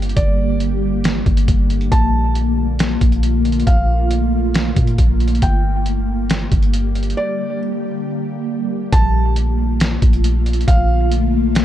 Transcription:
Already playing: G1 D3 G3 A#3 G4
0.02 closed hi-hat
0.09 closed hi-hat
0.16 G1 D5, kick, closed hi-hat
0.60 closed hi-hat
1.04 snare, closed hi-hat
1.26 G1, kick, closed hi-hat
1.37 closed hi-hat
1.48 G1, kick, closed hi-hat
1.70 closed hi-hat
1.81 closed hi-hat
1.92 A#1 A3 F4 A5, kick, closed hi-hat
2.35 closed hi-hat
2.79 snare, closed hi-hat
3.01 A#1, kick, closed hi-hat
3.12 closed hi-hat
3.23 closed hi-hat
3.45 closed hi-hat
3.52 closed hi-hat
3.60 closed hi-hat
3.67 A#1 F5, kick, closed hi-hat
4.11 closed hi-hat
4.54 snare, closed hi-hat
4.76 A#2, kick, closed hi-hat
4.87 closed hi-hat
4.98 A#1, kick, closed hi-hat
5.20 closed hi-hat
5.28 closed hi-hat
5.35 closed hi-hat
5.42 G1 D3 G3 G4 G5, kick, closed hi-hat
5.86 closed hi-hat
6.30 snare, closed hi-hat
6.52 G1, kick, closed hi-hat
6.63 closed hi-hat
6.74 closed hi-hat
6.95 closed hi-hat
7.03 closed hi-hat
7.10 closed hi-hat
7.17 D5
8.92 A#1 D3 A3 A#3 F4 A5, kick, closed hi-hat
9.36 closed hi-hat
9.80 snare, closed hi-hat
10.02 A#1, kick, closed hi-hat
10.13 closed hi-hat
10.24 closed hi-hat
10.46 closed hi-hat
10.53 closed hi-hat
10.61 closed hi-hat
10.68 A#1 F5, kick, closed hi-hat
11.12 closed hi-hat
11.55 snare, closed hi-hat

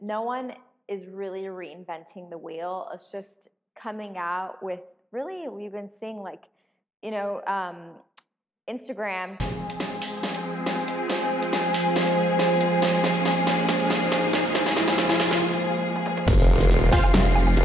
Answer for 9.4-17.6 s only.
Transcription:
Already playing: F3 G#3 C4 F4 G#4, riser
9.65 G#5
9.70 closed hi-hat
9.80 snare, closed hi-hat
9.97 C5
10.02 open hi-hat
10.23 snare, closed hi-hat
10.34 closed hi-hat
10.66 snare, closed hi-hat
10.88 closed hi-hat
11.10 snare, closed hi-hat
11.42 closed hi-hat
11.53 snare, closed hi-hat
11.74 open hi-hat
11.96 snare, closed hi-hat
12.07 closed hi-hat
12.39 snare, closed hi-hat
12.61 closed hi-hat
12.82 A#3, snare, closed hi-hat
13.04 snare
13.15 closed hi-hat
13.25 snare, closed hi-hat
13.47 snare, open hi-hat
13.69 snare, closed hi-hat
13.80 closed hi-hat
13.90 snare
14.12 snare, closed hi-hat
14.33 snare, closed hi-hat
14.55 snare, closed hi-hat
14.66 snare
14.77 snare
14.88 snare, closed hi-hat
14.98 snare, closed hi-hat
15.09 snare
15.20 snare, open hi-hat
15.31 snare
15.96 high tom
16.06 mid tom
16.17 mid tom
16.28 F1 C3 F3 G#3 F4, kick, closed hi-hat, crash, impact
16.60 closed hi-hat
16.71 E1, closed hi-hat
16.92 F4 C5 F5, kick, open hi-hat, low woodblock
17.04 low woodblock
17.14 F1, snare, closed hi-hat
17.25 closed hi-hat
17.36 low woodblock
17.47 low woodblock
17.57 F1, closed hi-hat

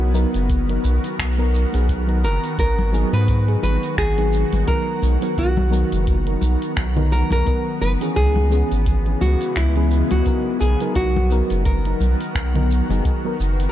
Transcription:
Already playing: B1 D#3 F#3 B3 D#4 F#4 A#4
0.14 F#3 B3 D#4 A#4, shaker
0.34 F#1, closed hi-hat, shaker
0.49 kick, closed hi-hat, shaker
0.68 F#3 B3 D#4 A#4, closed hi-hat
0.84 B1, shaker
1.04 closed hi-hat, shaker
1.19 B1, finger snap, kick, closed hi-hat, shaker
1.38 F#3 B3 D#4 A#4, closed hi-hat
1.55 shaker
1.72 B1 F#3 B3 D#4 G#4, closed hi-hat, shaker
1.89 kick, closed hi-hat, shaker
2.07 F#3 B3 D#4 A#4, closed hi-hat
2.24 F#1 A#4, shaker
2.44 closed hi-hat, shaker
2.58 G#1 G#3 A#4, kick, closed hi-hat, shaker
2.79 high conga
2.92 F#3 B3 D#4 G#4, shaker
3.13 G#2 B4, closed hi-hat, shaker
3.28 kick, closed hi-hat, shaker
3.46 F#3 B3 D#4 G#4, closed hi-hat
3.63 G#1 B4, high conga, shaker
3.83 closed hi-hat, shaker
3.98 G#1 G#4, finger snap, kick, closed hi-hat, shaker
4.17 F#3 B3 D#4 G#4, closed hi-hat
4.33 shaker
4.52 G#1, closed hi-hat, high conga, shaker
4.67 F#3 B3 D#4 A#4, kick, closed hi-hat, shaker
5.03 B1 B3 A#5, shaker
5.21 F#3 B3 D#4 A#4, closed hi-hat, shaker
5.38 B1 F#4, kick, closed hi-hat, shaker
5.57 high conga
5.70 F#3 B3 D#4 A#4, shaker
5.92 F#1, closed hi-hat, shaker
6.07 kick, closed hi-hat, shaker
6.25 F#3 B3 D#4 A#4, closed hi-hat
6.41 B1, high conga, shaker
6.62 closed hi-hat, shaker
6.77 B1, finger snap, kick, closed hi-hat, shaker
6.95 F#3 B3 D#4 A#4, closed hi-hat, low conga
7.12 A#4, shaker
7.31 B1 A#4, closed hi-hat, high conga, shaker
7.45 F#3 B3 D#4 A#4, kick, closed hi-hat, shaker
7.81 F#1 B4, shaker
8.01 E3 B3 C#4 G#4, closed hi-hat, shaker
8.16 C#2 C#3 E3 G#3 G#4, kick, closed hi-hat, shaker
8.36 high conga
8.50 E3 B3 C#4 G#4, shaker
8.72 G#1, closed hi-hat, shaker
8.86 kick, closed hi-hat, shaker
9.06 E3 B3 C#4 G#4, closed hi-hat
9.21 C#2 F#4, high conga, shaker
9.41 closed hi-hat, shaker
9.56 C#2 E4, finger snap, kick, closed hi-hat, shaker
9.76 E3 B3 C#4 G#4, closed hi-hat
9.91 shaker
10.11 C#2 F#4, closed hi-hat, high conga, shaker
10.25 F#3 B3 D#4 A#4, kick, closed hi-hat, shaker
10.61 B1 D#3 F#4 G#4 A#4, shaker
10.80 F#3 B3 D#4 A#4, closed hi-hat, shaker
10.96 B1 F#4, kick, closed hi-hat, shaker
11.16 high conga
11.30 F#3 B3 D#4 A#4, shaker
11.50 F#1, closed hi-hat, shaker
11.65 A#4, kick, closed hi-hat, shaker
11.85 F#3 B3 D#4 A#4, closed hi-hat
12.01 B1, high conga, shaker
12.21 closed hi-hat, shaker
12.35 B1, finger snap, kick, closed hi-hat, shaker
12.54 F#3 B3 D#4 A#4, closed hi-hat, low conga
12.71 shaker
12.89 F#1 F#3 B3 D#4 G#4, closed hi-hat, high conga, shaker
13.05 kick, closed hi-hat, shaker
13.25 F#3 B3 D#4 A#4
13.40 F#1, shaker
13.60 closed hi-hat, shaker

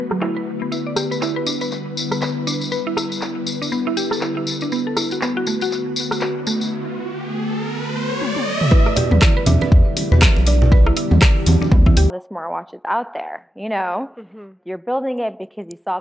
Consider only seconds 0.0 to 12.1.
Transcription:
Already playing: D3 A3 B3 F#4 B4
0.11 F#3, cross-stick
0.21 E4, clap
0.37 B4
0.62 B3
0.71 G3 E4, tambourine
0.87 D5
0.96 G4, cross-stick, tambourine
1.11 B4, tambourine
1.21 E4, clap, tambourine
1.36 B4
1.46 D4, tambourine
1.61 B4, tambourine
1.72 clap, tambourine
1.97 tambourine
2.11 B4, cross-stick, tambourine
2.21 B4, clap, tambourine
2.47 D4, tambourine
2.61 tambourine
2.72 B4, tambourine
2.87 E4
2.97 E4, cross-stick, tambourine
3.12 tambourine
3.21 clap, tambourine
3.47 tambourine
3.62 D4, tambourine
3.72 B3, tambourine
3.86 E4, clap
3.97 G4, tambourine
4.11 A4, cross-stick, tambourine
4.21 E4, clap, tambourine
4.37 E4
4.47 tambourine
4.61 D4, tambourine
4.72 D3 A3 B3 F#4, tambourine, riser
4.87 A4
4.97 E4, cross-stick, tambourine
5.11 F#4, tambourine
5.21 B3, clap, tambourine
5.37 F#4
5.47 A3, tambourine
5.61 F#4, tambourine
5.71 clap, tambourine
5.96 tambourine
6.11 F#4, cross-stick, tambourine
6.21 F#4, clap, tambourine
6.47 A3, tambourine
6.61 tambourine
6.71 A4
8.22 high tom
8.36 high tom
8.61 mid tom
8.71 D3 G3 B3 E4 G4 B4, kick, muted conga
8.86 D5, cross-stick
8.96 G4 D5, open hi-hat, low conga
9.11 E2 B4, mid tom, high conga
9.22 E4, kick, cross-stick, clap, muted conga
9.37 B4
9.46 E2 D4 E5, open hi-hat, high conga, low conga
9.61 B4, muted conga, high conga
9.72 E2, kick
9.97 open hi-hat, muted conga
10.12 E2 B4, low conga
10.22 B4, kick, cross-stick, clap, mid tom
10.36 B1, muted conga
10.47 D4 D5, open hi-hat
10.62 low conga
10.72 B4, kick, muted conga
10.87 E4, cross-stick
10.97 E4, open hi-hat
11.11 E2, mid tom, high conga
11.22 kick, cross-stick, clap, muted conga
11.46 E2, open hi-hat, high conga
11.61 D4, muted conga, high conga
11.71 D2 B3, kick, mid tom
11.86 E4, kick, high conga
11.97 D2 G4, open hi-hat, muted conga

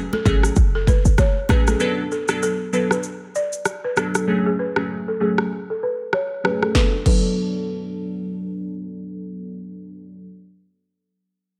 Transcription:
Already playing: downlifter
0.13 A4, high conga
0.25 G#1 F#3 A3 C#4 G#4, kick, high conga, shaker
0.43 cross-stick, shaker
0.56 F#1, kick, shaker
0.75 A4
0.87 B4, kick, high conga, shaker
1.05 F#1, shaker
1.18 C#5, kick, cross-stick, high conga, low conga, shaker
1.49 A1 F#3 A3 C#4 G#4 B4, cross-stick, high conga, low conga, shaker
1.67 A4, cross-stick, high conga, shaker
1.80 F#3 B3 D4 A4 B4, shaker
2.11 A4, shaker
2.28 F#3 B3 D4 A4, cross-stick, shaker
2.43 A4, shaker
2.73 F#3 B3 D4 A4 B4, shaker
2.91 B4, cross-stick, shaker
3.03 shaker
3.35 D5, shaker
3.53 shaker
3.65 cross-stick, shaker
3.84 B4
3.96 F#3 B3 D4 A4, cross-stick, shaker
4.15 cross-stick, shaker
4.27 F#3 A3 C#4 G#4
4.46 G#4
4.59 B4
4.76 F#3 A3 C#4 G#4, cross-stick
5.08 A4
5.20 F#3 A3 C#4 G#4
5.38 cross-stick
5.70 A4
5.83 B4
6.13 C#5, cross-stick
6.44 F#3 A3 C#4 G#4 B4, cross-stick
6.63 A4, cross-stick
6.74 F#3 B3 D4 A4 B4, kick, snare
7.05 F#3 B3 D4 A4 B4, kick, crash

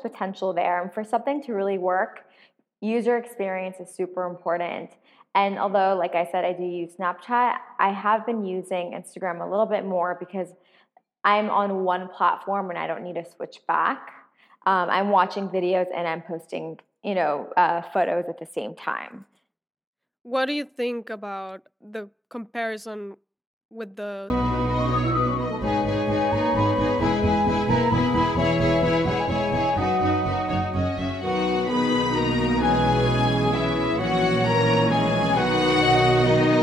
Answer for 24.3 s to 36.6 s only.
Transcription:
Already playing: B1 B2 B3 D#4 F#4 B4 D#5 B5
24.68 D#5
24.79 C#4 C#6
24.90 D#4 C#5 D#6
25.02 E4 E6
25.14 D#4 B4 D#6
25.26 C#4 C#6
25.38 B3 D#5 B5
25.49 A3 A5
25.61 G#1 G#2 G#3 D#4 G#4 B4 C#5 G#5
25.85 G#1 G#2 D#4 G#4 B4
26.08 G#1 G#2 D#4 G#4 B4
26.31 G#1 G#2 A#3 D#4 G#4 B4 A#5
26.54 G#1 G#2 B3 D#4 G#4 B4 B5
26.78 G#1 G#2 D#4 G#4 B4
27.00 E1 E2 G#3 E4 G#4 B4 G#5
27.23 E1 E2 E4 G#4 B4
27.46 E1 E2 E4 G#4 B4
27.68 E1 E2 A#3 E4 G#4 B4 A#5
27.91 E1 E2 B3 E4 G#4 B4 B5
28.14 E1 E2 E4 G#4 B4
28.37 E1 E2 E3 E4 G#4 C#5 E5
28.59 E1 E2 E4 G#4 C#5
28.82 E1 E2 E4 G#4 B4 C#5
29.05 E1 E2 F#3 E4 G#4 C#5 F#5
29.17 G#3 G#5
29.28 E1 E2 G#3 E4 G#4 C#5 G#5
29.52 E1 E2 E4 G#4 C#5
29.76 F#1 F#2 F#3 D#4 F#4 B4 D#5 F#5
30.01 F#1 F#2 D#4 F#4 B4
30.25 F#1 F#2 D#4 F#4 B4
30.49 F#1 F#2 D#4 F#4 C#5
30.74 F#1 F#2 C#4 F#4 D#5
30.98 F#1 F#2 C#4 F#4 E5
31.21 B1 B2 D#3 F#3 D#4 F#4 B4 F#5
31.68 D#3 B3 D#4 G#4 B4 B5
32.14 A#3 F#4 A#4 A#5
32.61 E3 G#3 C#4 G#4 B4 G#5
33.07 G#4
33.53 E3 C#4 E4 E5
33.99 A#1 A#2 E3 F#3 C#4 F#4 C#5 F#5
34.44 E3 A#3 C#4 A#4 A#5
34.90 G#3 G#4 G#5
35.36 B1 B2 D#3 F#3 D#4 F#4 B4 F#5
35.83 D#5
36.26 D#3 D#4 F#4 D#5

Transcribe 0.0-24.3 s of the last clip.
potential there. And for something to really work, user experience is super important. And although, like I said, I do use Snapchat, I have been using Instagram a little bit more because I'm on one platform and I don't need to switch back. Um, I'm watching videos and I'm posting, you know, uh, photos at the same time. What do you think about the comparison with the